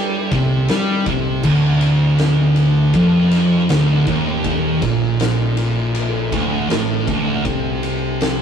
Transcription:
Already playing: picked electric bass G2, distorted electric guitar G3
0.31 picked electric bass C2, distorted electric guitar C3, kick, ride
0.68 picked electric bass G2, distorted electric guitar G3, snare, ride
1.06 picked electric bass C2, distorted electric guitar C3, kick, ride
1.43 picked electric bass D1, distorted electric guitar D2, kick, crash
1.81 ride
2.18 snare, ride
2.56 ride
2.94 picked electric bass F1, distorted electric guitar F2, kick, ride
3.31 snare, ride
3.69 picked electric bass D1, distorted electric guitar D2, snare, ride
4.07 picked electric bass D#1, distorted electric guitar D#2, kick, ride
4.44 kick, ride
4.82 picked electric bass A#1, distorted electric guitar A#2, kick, ride
5.20 snare, ride
5.57 ride
5.95 ride
6.32 picked electric bass D1, distorted electric guitar D2, kick, ride
6.70 picked electric bass A1, distorted electric guitar A2, snare, ride
7.07 picked electric bass D1, distorted electric guitar D2, kick, ride
7.45 picked electric bass C2, distorted electric guitar C3, kick, ride
7.83 ride
8.21 snare, ride

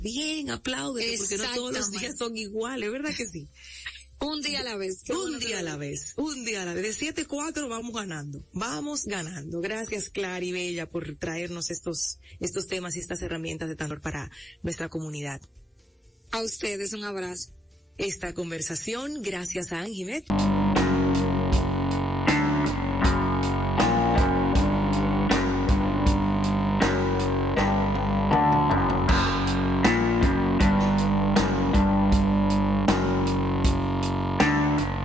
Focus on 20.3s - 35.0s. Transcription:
Already playing: fingered electric bass G1, clean electric guitar G2, synth drone F#3 C#4
20.38 closed hi-hat
20.76 fingered electric bass F#1, clean electric guitar F#2, snare, closed hi-hat
21.14 closed hi-hat
21.53 kick, closed hi-hat
21.91 closed hi-hat
22.27 fingered electric bass D2, clean electric guitar D3, snare, closed hi-hat
22.64 fingered electric bass F#1, clean electric guitar F#2, closed hi-hat
23.02 fingered electric bass F#1, clean electric guitar F#2, kick, closed hi-hat
23.43 closed hi-hat
23.78 fingered electric bass A#1, clean electric guitar A#2, snare, closed hi-hat
24.15 fingered electric bass F#1, clean electric guitar F#2, kick, closed hi-hat
24.54 fingered electric bass G1, clean electric guitar G2, kick, closed hi-hat
24.93 closed hi-hat
25.30 fingered electric bass F#1, clean electric guitar F#2, snare, closed hi-hat
25.68 fingered electric bass G1, clean electric guitar G2, kick, closed hi-hat
26.07 kick, closed hi-hat
26.44 closed hi-hat
26.80 fingered electric bass F#1, clean electric guitar F#2, snare, closed hi-hat
27.19 closed hi-hat
27.57 fingered electric bass G1, clean electric guitar G2, snare
27.95 high tom
28.31 fingered electric bass D2, clean electric guitar D3, mid tom
28.52 mid tom
28.70 fingered electric bass F#1, clean electric guitar F#2, floor tom
28.90 floor tom
29.08 fingered electric bass F#1, clean electric guitar F#2, kick, crash
29.47 closed hi-hat
29.84 fingered electric bass A#1, clean electric guitar A#2, snare, closed hi-hat
30.21 fingered electric bass F#1, clean electric guitar F#2, kick, closed hi-hat
30.60 fingered electric bass G1, clean electric guitar G2, kick, closed hi-hat
30.79 snare
30.98 closed hi-hat
31.36 fingered electric bass F#1, clean electric guitar F#2, snare, closed hi-hat
31.73 fingered electric bass G1, clean electric guitar G2, kick, closed hi-hat
32.12 kick, closed hi-hat
32.50 closed hi-hat
32.88 fingered electric bass F#1, clean electric guitar F#2, snare, closed hi-hat
33.27 closed hi-hat
33.64 kick, closed hi-hat
34.02 closed hi-hat
34.40 fingered electric bass D2, clean electric guitar D3, snare, closed hi-hat
34.78 fingered electric bass F#1, clean electric guitar F#2, closed hi-hat

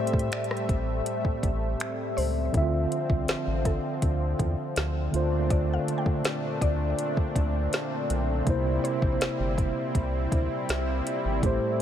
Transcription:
Already playing: tine electric piano A2 A3 G4 C5, analog synth pad G3 A3 C4 E5
0.07 closed hi-hat
0.13 analog synth bass A2, kick
0.19 closed hi-hat
0.32 synth pluck D5, finger snap, closed hi-hat
0.44 closed hi-hat
0.51 cross-stick
0.57 closed hi-hat
0.69 analog synth bass A1, kick, closed hi-hat
1.06 closed hi-hat
1.25 analog synth bass A1, kick
1.43 analog synth bass A1, kick, closed hi-hat
1.80 finger snap, closed hi-hat
2.17 analog synth bass C#2, synth pluck C5, open hi-hat
2.52 analog synth bass D2, tine electric piano D3 C4 E4, analog synth pad D3 F3 C4, kick, closed hi-hat
2.58 tine electric piano E5
2.62 tine electric piano F4
2.92 closed hi-hat
3.10 analog synth bass C2, kick
3.28 analog synth bass A1, snare, closed hi-hat
3.47 analog synth bass A1
3.65 synth pluck A4, kick, closed hi-hat
4.02 analog synth bass D2, kick, closed hi-hat
4.39 analog synth bass E2, kick, closed hi-hat
4.76 analog synth bass D2, snare, closed hi-hat
5.11 analog synth bass D2, analog synth pad A#2 A3 C4 D4, tine electric piano D3 A3 F4, closed hi-hat
5.16 tine electric piano C5
5.50 synth pluck D5, kick, closed hi-hat
5.74 synth pluck F5
5.88 analog synth bass D3, closed hi-hat
5.98 synth pluck G5
6.06 analog synth bass D3, kick
6.25 snare, closed hi-hat
6.61 analog synth bass D2, synth pluck D5, kick, closed hi-hat
6.99 closed hi-hat
7.17 analog synth bass D2, kick
7.36 analog synth bass D2, kick, closed hi-hat
7.73 snare, closed hi-hat
8.10 analog synth bass B1, closed hi-hat
8.45 analog synth bass C2, tine electric piano C3 A#3 E4, analog synth pad G3 E4, kick, closed hi-hat
8.50 tine electric piano C5
8.84 synth pluck C5, closed hi-hat
9.02 analog synth bass A#1, kick
9.21 analog synth bass G1, snare, closed hi-hat
9.39 analog synth bass G1
9.58 kick, closed hi-hat
9.95 analog synth bass C2, kick, closed hi-hat
10.32 analog synth bass D2, kick, closed hi-hat
10.69 analog synth bass C2, snare, closed hi-hat
11.07 closed hi-hat
11.25 analog synth bass G#1
11.41 analog synth bass A1, tine electric piano A2 A3 G4, analog synth pad A3, kick, closed hi-hat
11.46 tine electric piano C5

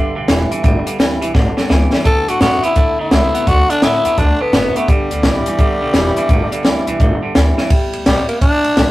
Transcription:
Already playing: upright bass G1, clean electric guitar G2 D3, steel-string acoustic guitar D3
0.15 upright bass B1, clean electric guitar G2 D3
0.28 upright bass E1, clean electric guitar G2 E3, steel-string acoustic guitar G3 B3 E4, snare, closed hi-hat
0.51 clean electric guitar G2 E3, steel-string acoustic guitar B3 E4, muted upright bass stroke, closed hi-hat
0.63 upright bass G1, clean electric guitar G2 D3, steel-string acoustic guitar G3, kick, closed hi-hat
0.86 clean electric guitar G2 D3, muted upright bass stroke, closed hi-hat
0.98 upright bass D2, clean electric guitar G2 E3, steel-string acoustic guitar G3 B3 E4, snare, closed hi-hat
1.21 upright bass B1, clean electric guitar G2 E3, steel-string acoustic guitar B3 E4, closed hi-hat
1.34 upright bass G1, clean electric guitar G2 D3, steel-string acoustic guitar B2, kick, snare
1.57 clean electric guitar G2 D3, muted upright bass stroke, snare
1.69 upright bass C#2, clean electric guitar G2 E3, steel-string acoustic guitar E3, snare
1.93 clean electric guitar G2 E3, snare
2.04 upright bass D2, clean electric guitar D3 A3, steel-string acoustic guitar D3, tenor saxophone A4, kick, closed hi-hat
2.28 upright bass A2, clean electric guitar D3 A3, tenor saxophone F#4, closed hi-hat
2.40 upright bass F#2, steel-string acoustic guitar D3 A3 B3 F#4, clean electric guitar D3 B3, tenor saxophone F#4, snare, closed hi-hat
2.63 clean electric guitar D3 B3, steel-string acoustic guitar B3 F#4, tenor saxophone E4, muted upright bass stroke, closed hi-hat
2.76 upright bass D2, steel-string acoustic guitar A2, clean electric guitar D3 A3, kick, closed hi-hat
2.99 upright bass F#2, clean electric guitar D3 A3, tenor saxophone E4
3.11 upright bass C2, steel-string acoustic guitar D3 A3 B3 F#4, clean electric guitar D3 B3, snare, closed hi-hat
3.34 clean electric guitar D3 B3, steel-string acoustic guitar B3 F#4, muted upright bass stroke, closed hi-hat
3.47 upright bass D2, clean electric guitar D3 A3, steel-string acoustic guitar D3, tenor saxophone F#4, kick, closed hi-hat
3.69 clean electric guitar D3 A3, tenor saxophone D4, closed hi-hat
3.82 upright bass A2, steel-string acoustic guitar D3 A3 B3 F#4, clean electric guitar D3 B3, tenor saxophone E4, snare, closed hi-hat
4.05 upright bass F#2, clean electric guitar D3 B3, steel-string acoustic guitar B3 F#4, closed hi-hat
4.18 upright bass D2, steel-string acoustic guitar A2, clean electric guitar D3 A3, tenor saxophone D4, kick, closed hi-hat
4.40 clean electric guitar D3 A3, tenor saxophone B3
4.52 upright bass F#1, steel-string acoustic guitar D3 A3 B3 F#4, clean electric guitar D3 B3, snare, closed hi-hat
4.75 clean electric guitar D3 B3, tenor saxophone A3, steel-string acoustic guitar B3 F#4, muted upright bass stroke, closed hi-hat
4.88 upright bass G1, clean electric guitar G2 D3, steel-string acoustic guitar G3, tenor saxophone G3, kick, closed hi-hat
5.11 upright bass D2, clean electric guitar G2 D3, closed hi-hat
5.23 upright bass B1, clean electric guitar G2 E3, steel-string acoustic guitar G3 B3 E4, snare, closed hi-hat
5.46 clean electric guitar G2 E3, steel-string acoustic guitar B3 E4, closed hi-hat
5.59 upright bass G1, clean electric guitar G2 D3, steel-string acoustic guitar D3, kick, closed hi-hat
5.81 upright bass B1, clean electric guitar G2 D3
5.93 upright bass E1, clean electric guitar G2 E3, steel-string acoustic guitar G3 B3 E4, snare, closed hi-hat
6.16 clean electric guitar G2 E3, steel-string acoustic guitar B3 E4, muted upright bass stroke, closed hi-hat
6.29 upright bass G1, clean electric guitar G2 D3, steel-string acoustic guitar G3, kick, closed hi-hat
6.52 clean electric guitar G2 D3, muted upright bass stroke, closed hi-hat
6.63 upright bass D2, clean electric guitar G2 E3, steel-string acoustic guitar G3 B3 E4, snare, closed hi-hat
6.86 upright bass B1, clean electric guitar G2 E3, steel-string acoustic guitar B3 E4, closed hi-hat
7.00 upright bass G1, clean electric guitar G2 D3, steel-string acoustic guitar D3, kick, closed hi-hat
7.22 clean electric guitar G2 D3, muted upright bass stroke
7.35 upright bass D2, clean electric guitar G2 E3, steel-string acoustic guitar G3 B3 E4, snare, closed hi-hat
7.57 clean electric guitar G2 E3, steel-string acoustic guitar B3 E4, snare
7.70 upright bass G1, steel-string acoustic guitar G3, kick, ride
7.93 upright bass D2, ride
8.06 upright bass B1, steel-string acoustic guitar G3 B3 E4, tenor saxophone G3, snare, ride
8.28 tenor saxophone A#3, steel-string acoustic guitar B3 E4, muted upright bass stroke, ride
8.41 upright bass G1, steel-string acoustic guitar A2, tenor saxophone D4, kick, ride
8.64 upright bass B1, ride
8.77 upright bass B1, steel-string acoustic guitar D3, snare, ride

